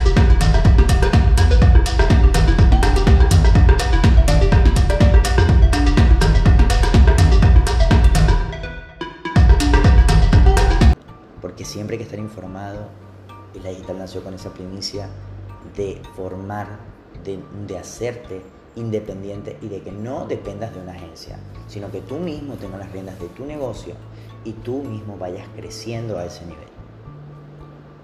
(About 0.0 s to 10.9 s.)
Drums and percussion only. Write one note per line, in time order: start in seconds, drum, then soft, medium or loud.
0.06 shekere medium
0.17 kick loud
0.17 cross-stick medium
0.17 snare medium
0.17 snare loud
0.17 ride medium
0.17 low woodblock medium
0.17 shekere soft
0.41 closed hi-hat medium
0.41 ride medium
0.41 low conga medium
0.41 low woodblock medium
0.41 shekere medium
0.54 cross-stick soft
0.54 shekere medium
0.64 kick loud
0.64 ride medium
0.64 low woodblock soft
0.64 shekere soft
0.78 cross-stick soft
0.78 snare medium
0.78 snare soft
0.89 kick medium
0.89 closed hi-hat medium
0.89 ride medium
0.89 low woodblock medium
0.89 shekere medium
1.02 cross-stick medium
1.02 closed hi-hat soft
1.02 shekere medium
1.13 kick loud
1.13 snare medium
1.13 snare loud
1.13 ride medium
1.13 low woodblock medium
1.13 shekere soft
1.37 cross-stick soft
1.37 closed hi-hat medium
1.37 ride medium
1.37 low woodblock soft
1.37 shekere medium
1.51 shekere soft
1.62 kick loud
1.62 ride medium
1.62 low woodblock medium
1.62 shekere soft
1.75 cross-stick soft
1.86 closed hi-hat medium
1.86 ride medium
1.86 low woodblock soft
1.86 shekere medium
1.99 cross-stick medium
1.99 ride soft
1.99 shekere soft
2.10 kick loud
2.10 snare loud
2.10 snare medium
2.10 ride medium
2.10 low woodblock medium
2.10 shekere soft
2.34 cross-stick soft
2.34 closed hi-hat medium
2.34 ride medium
2.34 low conga medium
2.34 low woodblock medium
2.34 shekere medium
2.48 shekere medium
2.59 kick loud
2.59 cross-stick soft
2.59 ride medium
2.59 low woodblock soft
2.59 shekere soft
2.72 snare medium
2.83 cross-stick medium
2.83 closed hi-hat medium
2.83 ride medium
2.83 low woodblock medium
2.83 shekere medium
2.96 snare soft
2.96 closed hi-hat soft
2.96 shekere medium
3.07 kick loud
3.07 snare medium
3.07 snare loud
3.07 ride medium
3.07 low woodblock medium
3.07 shekere soft
3.20 cross-stick soft
3.20 ride soft
3.31 closed hi-hat medium
3.31 ride medium
3.31 low conga medium
3.31 low woodblock soft
3.31 shekere medium
3.44 cross-stick soft
3.44 shekere soft
3.55 kick loud
3.55 ride medium
3.55 low woodblock medium
3.55 shekere soft
3.69 cross-stick medium
3.79 closed hi-hat medium
3.79 ride medium
3.79 low woodblock medium
3.79 shekere loud
3.93 shekere soft
4.04 kick loud
4.04 cross-stick soft
4.04 snare loud
4.04 snare medium
4.04 ride medium
4.04 low woodblock soft
4.04 shekere soft
4.28 closed hi-hat medium
4.28 ride medium
4.28 low conga medium
4.28 low woodblock medium
4.28 shekere medium
4.42 shekere soft
4.52 kick loud
4.52 cross-stick medium
4.52 ride medium
4.52 low woodblock medium
4.52 shekere soft
4.65 snare medium
4.76 kick medium
4.76 closed hi-hat medium
4.76 ride medium
4.76 low woodblock soft
4.76 shekere medium
4.90 cross-stick soft
4.90 closed hi-hat soft
4.90 shekere soft
5.00 kick loud
5.00 snare loud
5.00 snare medium
5.00 ride medium
5.00 low woodblock medium
5.00 shekere soft
5.14 cross-stick soft
5.24 closed hi-hat medium
5.24 ride medium
5.24 low woodblock medium
5.24 shekere medium
5.38 cross-stick medium
5.38 snare soft
5.38 shekere soft
5.49 kick loud
5.49 ride medium
5.49 low woodblock soft
5.49 shekere soft
5.73 cross-stick soft
5.73 closed hi-hat medium
5.73 ride medium
5.73 low woodblock medium
5.73 shekere medium
5.87 ride soft
5.87 shekere soft
5.97 kick loud
5.97 cross-stick soft
5.97 snare loud
5.97 snare medium
5.97 ride medium
5.97 low woodblock medium
5.97 shekere soft
6.21 cross-stick medium
6.21 closed hi-hat medium
6.21 ride medium
6.21 low conga medium
6.21 low woodblock soft
6.21 shekere medium
6.35 shekere soft
6.46 kick loud
6.46 ride medium
6.46 low woodblock medium
6.46 shekere soft
6.59 cross-stick soft
6.59 snare medium
6.70 snare loud
6.70 closed hi-hat medium
6.70 ride medium
6.70 low woodblock medium
6.70 shekere medium
6.83 cross-stick soft
6.83 snare loud
6.83 closed hi-hat soft
6.83 ride medium
6.83 shekere medium
6.94 kick loud
6.94 snare medium
6.94 snare loud
6.94 ride medium
6.94 low woodblock soft
6.94 shekere soft
7.07 cross-stick medium
7.07 ride soft
7.18 snare loud
7.18 closed hi-hat medium
7.18 ride medium
7.18 low conga medium
7.18 low woodblock medium
7.18 shekere medium
7.32 shekere soft
7.42 kick loud
7.42 cross-stick soft
7.42 ride medium
7.42 low woodblock medium
7.42 shekere soft
7.67 cross-stick soft
7.67 closed hi-hat medium
7.67 ride medium
7.67 low woodblock soft
7.67 shekere medium
7.80 shekere medium
7.91 kick loud
7.91 cross-stick medium
7.91 snare medium
7.91 snare loud
7.91 ride medium
7.91 low woodblock medium
7.91 shekere soft
8.04 closed hi-hat soft
8.15 closed hi-hat medium
8.15 ride medium
8.15 low conga loud
8.15 low woodblock medium
8.15 shekere medium
8.28 cross-stick soft
8.28 shekere soft
9.36 kick loud
9.36 ride medium
9.36 low woodblock medium
9.36 shekere soft
9.49 cross-stick soft
9.49 shekere soft
9.60 closed hi-hat medium
9.60 ride medium
9.60 low woodblock soft
9.60 shekere medium
9.74 cross-stick medium
9.74 ride soft
9.74 shekere soft
9.84 kick loud
9.84 snare loud
9.84 ride medium
9.84 low woodblock medium
9.84 shekere medium
9.98 shekere soft
10.08 cross-stick soft
10.08 closed hi-hat medium
10.08 ride medium
10.08 low conga loud
10.08 low woodblock medium
10.08 shekere medium
10.22 shekere soft
10.33 kick loud
10.33 cross-stick soft
10.33 ride medium
10.33 low woodblock soft
10.33 shekere medium
10.47 shekere soft
10.57 cross-stick medium
10.57 closed hi-hat medium
10.57 ride medium
10.57 low woodblock medium
10.57 shekere medium
10.70 snare medium
10.70 shekere soft
10.81 kick loud
10.81 snare loud
10.81 ride medium
10.81 low woodblock medium
10.81 shekere soft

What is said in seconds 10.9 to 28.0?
Porque siempre hay que estar informado, Isla Digital nació con esa primicia de formar, de, de hacerte independiente y de que no dependas de una agencia, sino que tú mismo tengas las riendas de tu negocio y tú mismo vayas creciendo a ese nivel.